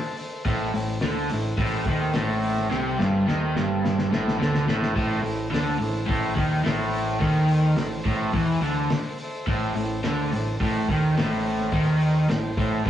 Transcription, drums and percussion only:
0.17 open hi-hat medium
0.45 kick loud
0.45 open hi-hat medium
0.74 open hi-hat medium
1.01 snare loud
1.01 open hi-hat medium
1.29 open hi-hat medium
1.57 kick loud
1.57 open hi-hat medium
1.84 kick loud
1.84 open hi-hat medium
2.13 snare loud
2.13 open hi-hat medium
2.42 open hi-hat medium
2.57 snare soft
2.71 snare medium
3.00 snare medium
3.28 snare medium
3.56 snare medium
3.85 snare medium
3.99 snare medium
4.13 snare medium
4.28 snare medium
4.42 snare loud
4.55 snare medium
4.68 snare loud
4.83 snare medium
4.96 kick loud
4.96 open hi-hat medium
5.26 open hi-hat medium
5.54 snare loud
5.54 open hi-hat medium
5.82 open hi-hat medium
6.09 kick loud
6.09 open hi-hat medium
6.37 kick loud
6.37 open hi-hat medium
6.66 snare loud
6.66 open hi-hat medium
6.93 open hi-hat medium
7.21 kick loud
7.21 open hi-hat medium
7.36 snare soft
7.48 open hi-hat medium
7.76 snare loud
7.76 open hi-hat medium
8.04 kick loud
8.04 open hi-hat medium
8.33 kick loud
8.33 open hi-hat medium
8.61 open hi-hat medium
8.90 snare loud
8.90 open hi-hat medium
9.18 open hi-hat medium
9.47 kick loud
9.47 open hi-hat medium
9.76 open hi-hat medium
10.03 snare loud
10.03 open hi-hat medium
10.32 open hi-hat medium
10.60 kick loud
10.60 open hi-hat medium
10.89 kick loud
10.89 open hi-hat medium
11.17 snare loud
11.17 open hi-hat medium
11.46 open hi-hat medium
11.60 snare soft
11.72 kick loud
11.72 open hi-hat medium
11.86 snare soft
12.00 open hi-hat medium
12.29 snare loud
12.29 open hi-hat medium
12.57 kick loud
12.57 open hi-hat medium
12.86 kick loud

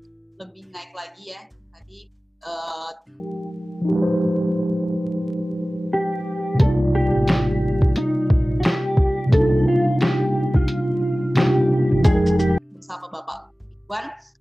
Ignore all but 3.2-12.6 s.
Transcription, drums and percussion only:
6.60 kick loud
6.60 closed hi-hat medium
7.28 finger snap medium
7.28 snare medium
7.28 closed hi-hat medium
7.82 kick medium
7.96 closed hi-hat medium
8.30 kick medium
8.63 finger snap medium
8.63 snare loud
8.63 closed hi-hat medium
8.97 kick medium
9.32 kick loud
9.32 closed hi-hat medium
10.01 finger snap medium
10.01 snare medium
10.01 closed hi-hat medium
10.54 kick medium
10.68 closed hi-hat medium
11.35 finger snap medium
11.35 snare loud
11.35 closed hi-hat medium
12.04 kick loud
12.04 closed hi-hat medium
12.04 shaker medium
12.26 shaker soft
12.39 shaker medium

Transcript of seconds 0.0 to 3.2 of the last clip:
lebih naik lagi ya. Tadi uh,